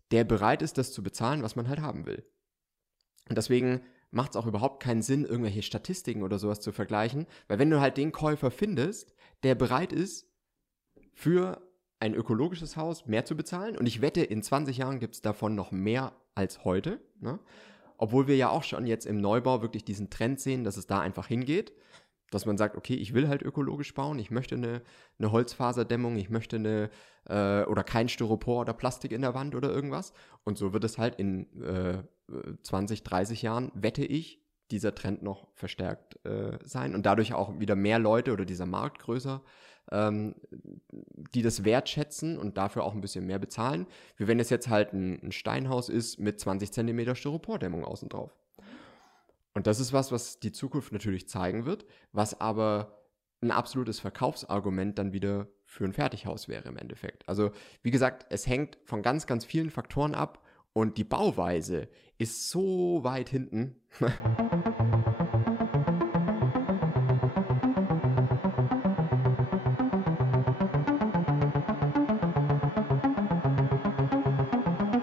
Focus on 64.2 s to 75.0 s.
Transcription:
\new Staff \with { instrumentName = "Analog synth bass" } { \clef bass \time 4/4 \key c \mixolydian \tempo 4 = 111 bes,16 bes16 f16 bes16 bes,16 bes,16 bes,16 f16 bes,16 bes16 bes16 d16 f16 f'16 f16 a16 | c16 c'16 g16 e16 c16 c16 c16 g16 c16 c'16 g16 e16 c16 c16 c16 g16 | c16 c'16 g16 e16 c16 c16 c16 g16 c16 c'16 g16 e16 c16 c16 c16 g16 | d16 d'16 a16 f16 d16 d16 d16 a16 d16 d'16 a16 f16 d16 d16 d16 a16 |
cis16 cis'16 gis16 eis16 cis16 cis16 cis16 gis16 cis16 cis'16 cis16 cis16 b16 eis16 gis16 b16 | }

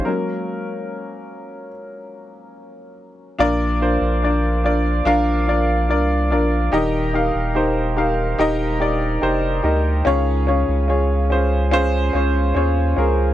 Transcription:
<<
  \new Staff \with { instrumentName = "Glass harmonica" } { \time 4/4 \key ees \lydian \tempo 4 = 72 << { r1 | <d'' f'' d'''>1 | <ees' g'' bes''>1 | <des' f'' aes''>1 | } \\ { r1 | bes'1~ | bes'1 | aes'1 | } >> }
  \new Staff \with { instrumentName = "Upright piano" } { \time 4/4 \key ees \lydian bes'2 r2 | <d' f' bes' d''>8 <d' f' bes' c''>8 <d' f' bes' d''>8 <d' f' bes' d''>8 <d' f' bes' f''>8 <d' f' bes' d''>8 <d' f' bes' d''>8 <d' f' bes' d''>8 | <ees' g' bes' ees''>8 <ees' g' bes' f''>8 <ees' g' bes' c''>8 <ees' g' bes' f''>8 <ees' g' bes' ees''>8 <ees' g' bes' d''>8 <ees' g' bes' c''>8 <ees' g' bes' ees''>8 | <des' f' aes' des''>8 <des' f' aes' des''>8 <des' f' aes' des''>8 <des' f' aes' c''>8 <des' f' aes' c''>8 <des' f' aes' des''>8 <des' f' aes' des''>8 <des' f' aes' bes'>8 | }
  \new Staff \with { instrumentName = "Upright piano" } { \clef bass \time 4/4 \key ees \lydian <ges bes des'>8 r2. r8 | bes,4. r2 r8 | ees4. r2 r8 | des4. r2 r8 | }
  \new Staff \with { instrumentName = "Sub bass" } { \clef bass \time 4/4 \key ees \lydian r1 | bes,,8. bes,,4~ bes,,16 bes,,4 c,8 bes,,8 | ees,,8. ees,,4~ ees,,16 ees,,4 f,,8 d,8 | des,8. des,4.~ des,16 des,8 ees,8 des,8 | }
>>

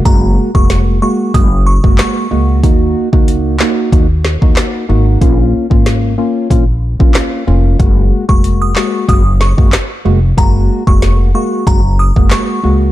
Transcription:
<<
  \new Staff \with { instrumentName = "Synth bell" } { \time 4/4 \key fis \major \tempo 4 = 93 ais''16 r8 cis'''16 r8 cis'''16 r16 dis'''16 r16 cis'''16 r16 cis'''8. r16 | r1 | r1 | r8. cis'''16 r16 dis'''16 cis'''16 r16 dis'''16 r16 cis'''16 r4 r16 |
ais''16 r8 cis'''16 r8 cis'''16 r16 ais''16 r16 dis'''16 r16 cis'''8. r16 | }
  \new Staff \with { instrumentName = "Synth stab" } { \time 4/4 \key fis \major <gis ais fis'>8. <gis ais fis'>8. <gis ais fis'>8 <gis ais fis'>16 r8 <gis ais fis'>8. <gis ais fis'>8 | <ais dis' fis'>8. <ais dis' fis'>8. <ais dis' fis'>8 <ais dis' fis'>16 r8 <ais dis' fis'>8. <ais dis' fis'>8 | <ais cis' eis'>8. <ais cis' eis'>8. <ais cis' eis'>8 <ais cis' eis'>16 r8 <ais cis' eis'>8. <ais cis' eis'>8 | <gis ais fis'>8. <gis ais fis'>8. <gis ais fis'>8 <gis ais fis'>16 r8 <gis ais fis'>16 r8 <gis ais fis'>16 r16 |
<gis ais fis'>8. <gis ais fis'>8. <gis ais fis'>8 <gis ais fis'>16 r8 <gis ais fis'>8. <gis ais fis'>8 | }
  \new Staff \with { instrumentName = "Upright bass" } { \clef bass \time 4/4 \key fis \major fis,,8 r16 eis,,8. r8 fis,,8. fis,,16 r8 cis,8 | dis,8 r16 cis,8. r8 dis,8. dis,16 r8 gis,,8 | ais,,8 r16 gis,,8. r8 ais,,8. ais,,16 r8 eis,,8 | fis,,8 r16 eis,,8. r8 fis,,8. fis,,16 r8 eis,,8 |
fis,,8 r16 eis,,8. r8 fis,,8. fis,,16 r8 cis,8 | }
  \new DrumStaff \with { instrumentName = "Drums" } \drummode { \time 4/4 <hh bd>8. bd16 <hh sn>4 <hh bd>8. bd16 <hc hh ss sn>4 | <hh bd>8. bd16 hh8 <hc sn>8 <hh bd>8 sn16 bd16 <hc hh ss sn>4 | <hh bd>8. bd16 <hh sn>4 <hh bd>8. bd16 <hc hh ss sn>4 | <hh bd>8. bd16 hh8 <hc sn>8 <hh bd>8 sn16 bd16 <hc hh ss sn>4 |
<hh bd>8. bd16 <hh sn>4 <hh bd>8. bd16 <hc hh ss sn>4 | }
>>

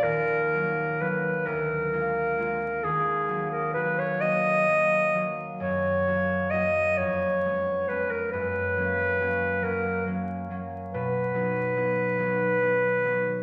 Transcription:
<<
  \new Staff \with { instrumentName = "Clarinet" } { \time 6/8 \key ees \minor \tempo 4. = 44 bes'4 ces''8 bes'4. | aes'8. bes'16 ces''16 des''16 ees''4~ ees''16 r16 | des''4 ees''8 des''4 ces''16 bes'16 | ces''4. bes'8 r4 |
b'2. | }
  \new Staff \with { instrumentName = "Harp" } { \time 6/8 \key ees \minor <ees, bes bes'>8 <ges bes ees'>8 <ges bes ees'>8 d,8 <aes bes f'>8 <aes bes f'>8 | ees,8 <ges bes ges'>8 <ges bes ges'>8 <ges bes ges'>8 <ges bes ges'>8 <ges bes ges'>8 | ges,8 <ges bes ges'>8 <ges bes ges'>8 f,8 <aes ces' des'>8 <aes ces' des'>8 | ges,8 <ges bes des'>8 <ges bes des'>8 <ges bes des'>8 <ges bes des'>8 <ges bes des'>8 |
b,8 <fis b dis'>8 <fis b dis'>8 <fis b dis'>8 <fis b dis'>8 <fis b dis'>8 | }
>>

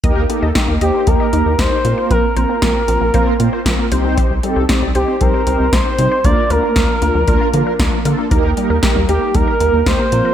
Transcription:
<<
  \new Staff \with { instrumentName = "Analog synth lead" } { \time 4/4 \key ees \major \tempo 4 = 116 r4. g'8 bes'4 c''4 | bes'8 bes'2. r8 | r4. g'8 bes'4 c''4 | d''8 bes'2. r8 |
r4. g'8 bes'4 c''4 | }
  \new Staff \with { instrumentName = "Analog polysynth" } { \time 4/4 \key ees \major <bes ees' g' bes'>8 <bes ees' g' a'>8 <bes ees' g' bes'>8 <bes ees' g' c''>8 <bes ees' g' bes'>8 <bes ees' g' bes'>8 <bes ees' g' bes'>8 <bes c' f' bes'>8~ | <bes c' f' bes'>8 <bes c' f' bes'>8 <bes c' f' g'>8 <bes c' f' bes'>8 <bes c' f' bes'>8 <bes c' f' c''>8 <bes c' f' bes'>8 <c' ees' g' c''>8~ | <c' ees' g' c''>8 <c' ees' g' a'>8 <c' ees' g' d''>8 <c' ees' g' c''>8 <c' ees' g' c''>8 <c' ees' g' c''>8 <c' ees' g' c''>8 <c' ees' g' c''>8 | <bes d' f' bes'>8 <bes d' f' bes'>8 <bes d' f' bes'>8 <bes d' f' bes'>8 <bes d' f' bes'>8 <bes d' f' bes'>8 <bes d' f' bes'>8 <bes d' f' a'>8 |
<bes ees' g' bes'>8 <bes ees' g' bes'>8 <bes ees' g' bes'>8 <bes ees' g' bes'>8 <bes ees' g' bes'>8 <bes ees' g' bes'>8 <bes ees' g' bes'>8 <bes c' f' bes'>8 | }
  \new Staff \with { instrumentName = "Synth arpeggio sound" } { \time 4/4 \key ees \major ees''16 r16 bes16 ees''16 ees'16 bes16 ees''16 ees'16 bes16 ees''16 ees'16 r16 ees''16 ees'16 bes16 c''16 | c'16 r16 c''16 c'16 bes16 r16 c'16 bes16 c''16 c'16 bes16 c''16 c'16 bes16 c''16 c'16 | c''16 r16 g16 c''16 c'16 g16 c''16 c'16 g16 c''16 c'16 r16 c''16 c'16 g16 c''16 | bes16 r16 bes'16 bes16 f16 r16 bes16 f16 bes'16 bes16 f16 bes'16 bes16 f16 bes'16 bes16 |
bes'16 r16 g16 bes'16 bes16 g16 bes'16 bes16 g16 bes'16 bes16 r16 bes'16 bes16 f16 bes'16 | }
  \new Staff \with { instrumentName = "Analog synth bass" } { \clef bass \time 4/4 \key ees \major ees,16 ees,16 r16 ees,16 r16 ees,16 ees,16 r16 ees,16 r16 ees,16 ees,16 ees,16 r16 bes,16 r16 | bes,,16 r16 bes,,16 r16 bes,,16 r16 bes,,16 bes,,16 bes,,16 r16 bes,16 r16 bes,,16 r16 c,8~ | c,16 c,16 r16 c,16 r16 c,16 c,16 r16 c,16 r16 c,16 c,16 c,16 r16 c16 r16 | d,16 r16 d,16 r16 d,16 r16 d,16 d,16 d,16 r16 d16 r16 d,16 r16 d16 r16 |
ees,16 ees,16 r16 ees,16 r16 ees,16 ees,16 r16 ees,16 r16 ees,16 ees,16 ees,16 r16 bes,16 r16 | }
  \new DrumStaff \with { instrumentName = "Drums" } \drummode { \time 4/4 <hh bd>8 hh8 <hh bd sn>8 hh8 <hh bd>8 hh8 <hh bd sn>8 hh8 | <hh bd>8 hh8 <hh bd sn>8 hh8 <hh bd>8 hh8 <hh bd sn>8 hh8 | <hh bd>8 hh8 <hh bd sn>8 hh8 <hh bd>8 hh8 <hh bd sn>8 hh8 | <hh bd>8 hh8 <hh bd sn>8 hh8 <hh bd>8 hh8 <hh bd sn>8 hh8 |
<hh bd>8 hh8 <hh bd sn>8 hh8 <hh bd>8 hh8 <hh bd sn>8 hh8 | }
>>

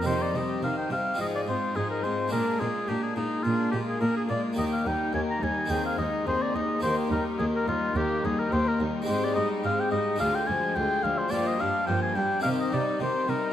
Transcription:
<<
  \new Staff \with { instrumentName = "Oboe" } { \time 4/4 \key ees \major \tempo 4 = 107 c''16 d''16 ees''8 f''16 g''16 f''8 ees''16 d''16 c''8 aes'16 bes'16 c''8 | bes'8 aes'8 g'16 aes'16 ees'8 f'8 g'16 aes'16 bes'16 aes'16 d''8 | ees''16 f''16 g''8 aes''16 bes''16 aes''8 g''16 f''16 ees''8 c''16 d''16 ees''8 | c''8 bes'8 aes'16 bes'16 f'8 g'8 aes'16 bes'16 c''16 bes'16 r8 |
c''16 d''16 ees''8 f''16 g''16 ees''8 f''16 g''16 aes''8 g''8 f''16 c''16 | d''16 ees''16 f''8 g''16 aes''16 g''8 f''16 ees''16 d''8 c''8 bes'8 | }
  \new Staff \with { instrumentName = "Violin section" } { \time 4/4 \key ees \major c''8 g'8 c''8 g'8 aes'8 f'8 aes'8 f'8 | aes'8 f'8 aes'8 f'8 aes'8 f'8 aes'8 f'8 | g'8 ees'8 g'8 ees'8 aes'8 ees'8 aes'8 ees'8 | g'8 ees'8 g'8 ees'8 g'8 ees'8 g'8 ees'8 |
g'8 ees'8 g'8 ees'8 f'8 d'8 f'8 d'8 | f'8 d'8 f'8 d'8 g'8 ees'8 g'8 ees'8 | }
  \new Staff \with { instrumentName = "Violin section" } { \time 4/4 \key ees \major ees'8 c'8 ees'8 c'8 ees'8 c'8 ees'8 c'8 | d'8 bes8 d'8 bes8 d'8 bes8 d'8 bes8 | bes8 ees'8 bes8 ees'8 c'8 ees'8 c'8 ees'8 | bes8 ees'8 bes8 ees'8 bes8 ees'8 bes8 ees'8 |
c'8 ees'8 c'8 ees'8 aes8 aes8 aes8 aes8 | bes8 d'8 bes8 d'8 c'8 ees'8 c'8 ees'8 | }
  \new Staff \with { instrumentName = "Viola section" } { \clef bass \time 4/4 \key ees \major ees8 g8 ees8 g8 f8 aes8 f8 aes8 | bes8 aes8 bes8 aes8 bes8 aes8 bes8 aes8 | ees8 g8 ees8 g8 ees8 aes8 ees8 aes8 | ees8 g8 ees8 g8 ees8 g8 ees8 g8 |
aes8 g8 aes8 g8 d8 f8 d8 f8 | f8 g8 f8 g8 ees8 g8 ees8 g8 | }
  \new Staff \with { instrumentName = "Harpsichord" } { \time 4/4 \key ees \major <c' ees' g'>2 <c' ees' f'>2 | <aes d' f'>1 | <bes ees' g'>2 <c' ees' aes'>2 | <bes ees' g'>1 |
<aes c' ees' g'>2 <aes d' f'>2 | <bes d' g'>2 <c' ees' g'>2 | }
  \new Staff \with { instrumentName = "Harpsichord" } { \clef bass \time 4/4 \key ees \major c8 c8 c8 c8 aes,8 aes,8 aes,8 aes,8 | bes,8 bes,8 bes,8 bes,8 bes,8 bes,8 bes,8 bes,8 | ees,8 ees,8 ees,8 ees,8 ees,8 ees,8 ees,8 ees,8 | ees,8 ees,8 ees,8 ees,8 ees,8 ees,8 ees,8 ees,8 |
aes,8 aes,8 aes,8 aes,8 d,8 d,8 d,8 d,8 | g,8 g,8 g,8 g,8 c8 c8 c8 c8 | }
  \new Staff \with { instrumentName = "Cello section" } { \clef bass \time 4/4 \key ees \major c8 c8 c8 c8 aes,8 aes,8 aes,8 aes,8 | bes,8 bes,8 bes,8 bes,8 bes,8 bes,8 bes,8 bes,8 | ees,8 ees,8 ees,8 ees,8 ees,8 ees,8 ees,8 ees,8 | ees,8 ees,8 ees,8 ees,8 ees,8 ees,8 ees,8 ees,8 |
aes,8 aes,8 aes,8 aes,8 d,8 d,8 d,8 d,8 | g,8 g,8 g,8 g,8 c8 c8 c8 c8 | }
>>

